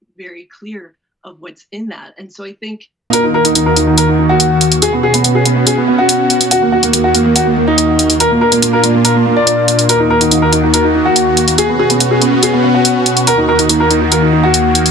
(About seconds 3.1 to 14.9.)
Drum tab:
HH |x--xx-x-x---x-xx|x--xx-x-x---x-xx|x--xx-x-x---x-xx|x--xx-x-x---x-xx|

HH |x--xx-x-x---x-xx|x--xx-x-x---x-xx|x--xx-x-x---x-xx|